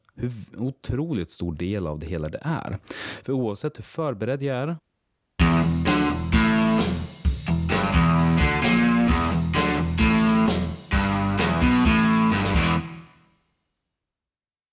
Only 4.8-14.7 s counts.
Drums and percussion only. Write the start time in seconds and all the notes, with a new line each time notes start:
5.40 kick, open hi-hat
5.86 snare, open hi-hat
6.33 kick, open hi-hat
6.57 snare
6.78 snare, open hi-hat
7.25 kick, open hi-hat
7.71 snare, open hi-hat
7.94 kick
8.18 open hi-hat
8.40 kick
8.63 snare, open hi-hat
9.09 kick, open hi-hat
9.22 snare
9.56 snare, open hi-hat
10.01 kick, open hi-hat
10.25 snare
10.47 snare, open hi-hat
10.93 kick, open hi-hat
11.39 snare, open hi-hat
11.62 kick
11.85 kick, open hi-hat
12.32 snare
12.44 snare
12.54 kick, crash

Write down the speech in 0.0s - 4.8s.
hur otroligt stor del av det hela det är. För oavsett hur förberedd jag är,